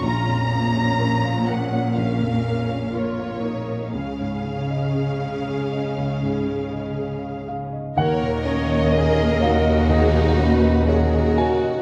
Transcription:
<<
  \new Staff \with { instrumentName = "Violin section" } { \time 4/4 \key ees \minor \tempo 4 = 61 bes''4. ges''8 f''4 des''4 | f''2.~ f''8 r8 | des''8 ees''4. bes'8 ces''8 bes'4 | }
  \new Staff \with { instrumentName = "Grand piano" } { \time 4/4 \key ees \minor << { r1 | r2. r8 f''8 | ges''4. f''8 ees''4. aes''8 | } \\ { bes,,16 f,16 bes16 des''16 bes'16 f''16 bes'16 des''16 bes,,16 f,16 bes16 des''16 bes'16 f''16 bes'16 des''16 | des,16 aes,16 aes16 ees''16 aes'16 f''16 aes'16 ees''16 des,16 aes,16 aes16 ees''16 aes'16 f''16 aes'16 ees''16 | ees,16 bes,16 des'16 ees''16 des''16 ees''16 des''16 ees''16 ees,16 bes,16 des'16 ees''16 des''16 ees''16 des''16 ees''16 | } >> }
  \new Staff \with { instrumentName = "Viola section" } { \time 4/4 \key ees \minor << { f'8 f4. bes'4 bes'4 | aes'1 | bes'8 des''8 bes'4 aes'8 ges'8 aes'8 ges'8 | } \\ { des'2 des'4 f'8 ees'8 | des'1 | r1 | } >> }
  \new Staff \with { instrumentName = "Violin section" } { \time 4/4 \key ees \minor << { r1 | r1 | bes'4 aes'8 ges'4. ges'4 | } \\ { r1 | r1 | bes2 ees'4 ges'4 | } >> }
  \new Staff \with { instrumentName = "Cello section" } { \clef bass \time 4/4 \key ees \minor bes,1 | des1 | ees,1 | }
  \new Staff \with { instrumentName = "Double bass section" } { \clef bass \time 4/4 \key ees \minor r1 | r1 | ees,1 | }
>>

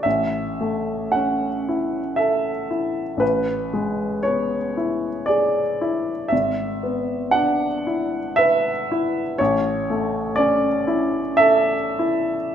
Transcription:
\new Staff \with { instrumentName = "Upright piano" } { \time 3/4 \key a \major \tempo 4 = 58 << { e''4 fis''4 e''4 | b'4 cis''4 d''4 | e''4 fis''4 e''4 | cis''4 d''4 e''4 | } \\ { a,,8 a8 cis'8 e'8 a'8 e'8 | a,,8 gis8 b8 e'8 gis'8 e'8 | gis,,8 b8 d'8 e'8 b'8 e'8 | a,,8 a8 cis'8 e'8 a'8 e'8 | } >> }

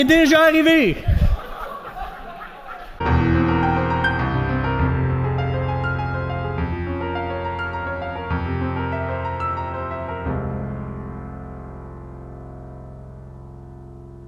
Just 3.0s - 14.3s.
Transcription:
\new Staff \with { instrumentName = "Grand piano" } { \time 3/4 \key f \minor \tempo 4 = 99 << { r4. r16 g'''16 r8. bes'16 | r4. r16 f'''8 r8. | r4. r16 f'''8 r8. | r4. r16 e'''8 r8. |
<f,, c, f aes c' f'>2.~ | <f,, c, f aes c' f'>2. | } \\ { <e,, e,>16 e16 c'16 bes'16 g''16 c''16 bes''8 c,16 g,16 c'8 | <f,, f,>16 c16 c'16 aes'16 f''16 c''16 aes''8 aes''16 c''16 f''16 aes'16 | f,16 f16 des'16 bes'16 f''16 des''16 bes''8 bes''16 des''16 f''16 bes'16 | f,16 c16 c'16 bes'16 e''16 c''16 bes''8 bes''16 c''16 e''16 bes'16 |
r2. | r2. | } >> }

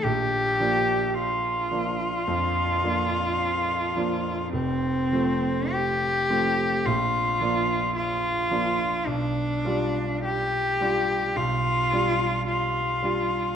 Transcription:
<<
  \new Staff \with { instrumentName = "Cello" } { \time 4/4 \key bes \lydian \tempo 4 = 54 g'4 f'2. | c'4 g'4 f'4 f'4 | d'4 g'4 f'4 f'4 | }
  \new Staff \with { instrumentName = "Grand piano" } { \time 4/4 \key bes \lydian bes,,8 <f bes d'>4 <f bes d'>8 f,8 <f bes d'>4 <f bes d'>8 | f,,8 <f a c'>4 <f a c'>8 bes,,8 <f bes d'>4 <f bes d'>8 | b,,8 <g d' f'>4 <g d' f'>8 b,,8 <g d' f'>4 <g d' f'>8 | }
>>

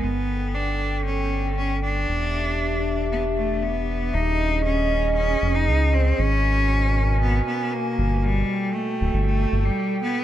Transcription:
<<
  \new Staff \with { instrumentName = "Ambient pad" } { \time 4/4 \key ees \mixolydian \tempo 4 = 117 << { <a' g''>1 | <g' e''>1 | <aes' ees''>1 | <bes' aes''>1 |
<a' g''>1 | } \\ { ces'1 | d'1 | des'1 | ces1~ |
ces1 | } >> }
  \new Staff \with { instrumentName = "Cello" } { \time 4/4 \key ees \mixolydian b4 d'4 des'4 des'8 d'8~ | d'2 b8 a8 b4 | ees'4 des'4 des'8. ees'8. c'8 | des'2 ces'8 ces'8 bes4 |
g4 a4 a8. g8. b8 | }
  \new Staff \with { instrumentName = "Analog synth bass" } { \clef bass \time 4/4 \key ees \mixolydian g,,1 | e,,1 | ees,,2~ ees,,8 f,,8 des,4 | aes,,2~ aes,,8 r4 g,,8~ |
g,,8 r4 d,,16 g,,8. g,,16 r4 r16 | }
>>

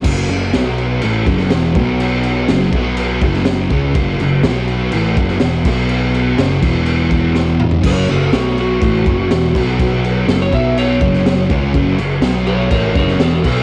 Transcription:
<<
  \new Staff \with { instrumentName = "Electric slide guitar" } { \time 4/4 \key b \major \tempo 4 = 123 r1 | r1 | r1 | r1 |
<ais' cis''>8 <fis' a'>8 <a fis'>8 fis'2~ fis'8~ | fis'8 r8 a'16 cis''16 e''8 cis''2~ | cis''4 r8 <a' cis''>8 <ais' cis''>8 <ais' cis''>8 <fis' a'>8 <fis' a'>8 | }
  \new Staff \with { instrumentName = "Distorted electric guitar" } { \clef bass \time 4/4 \key b \major <fis, cis fis>8 <fis, cis>8 <b, fis b>4 <a, e a>8 <fis, cis fis>8 <e, b, e>8 <b, fis b>8~ | <b, fis b>4 <fis, cis fis>8 <b, fis b>4 <fis, cis fis>4 <cis gis cis'>8 | <fis, cis fis>8 <fis, cis>8 <b, fis b>4 <a, e a>8 <fis, cis fis>8 <e, b, e>8 <b, fis b>8~ | <b, fis b>4 <fis, cis fis>8 <e, b, e>2~ <e, b, e>8 |
<fis, cis fis>8 <fis, cis>8 <b, fis b>4 <a, e a>8 <fis, cis fis>8 <e, b, e>8 <b, fis b>8~ | <b, fis b>4 <fis, cis fis>8 <b, fis b>4 <fis, cis fis>4 <cis gis cis'>8 | <fis, cis fis>8 <fis, cis>8 <b, fis b>4 <a, e a>8 <fis, cis fis>8 <e, b, e>8 <b, fis b>8 | }
  \new Staff \with { instrumentName = "Picked electric bass" } { \clef bass \time 4/4 \key b \major fis,,8 fis,,8 b,,4 a,,8 fis,,8 e,,8 b,,8~ | b,,4 fis,,8 b,,4 fis,,4 cis,8 | fis,,8 fis,,8 b,,4 a,,8 fis,,8 e,,8 b,,8~ | b,,4 fis,,8 e,,2~ e,,8 |
fis,,8 fis,,8 b,,4 a,,8 fis,,8 e,,8 b,,8~ | b,,4 fis,,8 b,,4 fis,,4 cis,8 | fis,,8 fis,,8 b,,4 a,,8 fis,,8 e,,8 b,,8 | }
  \new DrumStaff \with { instrumentName = "Drums" } \drummode { \time 4/4 <cymc bd>8 cymc8 <cymc sn>8 cymc8 cymc8 <cymc bd>16 sn16 <cymc sn>8 <cymc bd>8 | cymc8 cymc8 <cymc sn>8 <cymc bd>8 cymc8 <cymc bd>16 sn16 <cymc sn>8 <cymc bd>8 | <cymc bd>8 cymc8 <cymc sn>8 cymc8 cymc8 <cymc bd>16 sn16 <cymc sn>8 <cymc bd>8 | cymc8 cymc8 <cymc sn>8 <cymc bd>8 cymc8 <cymc bd>8 sn8 toml16 tomfh16 |
<cymc bd>8 cymc8 <cymc sn>8 cymc8 <cymc bd>8 <cymc bd>8 <cymc sn>8 <cymc bd>8 | <cymc bd>8 cymc8 <cymc sn>8 <cymc bd>8 cymc8 <cymc bd>16 sn16 <cymc sn>8 <cymc bd>8 | <cymc bd>8 cymc8 <cymc sn>8 cymc8 <cymc bd>8 <cymc bd>16 sn16 <cymc sn>8 <cymc bd>8 | }
>>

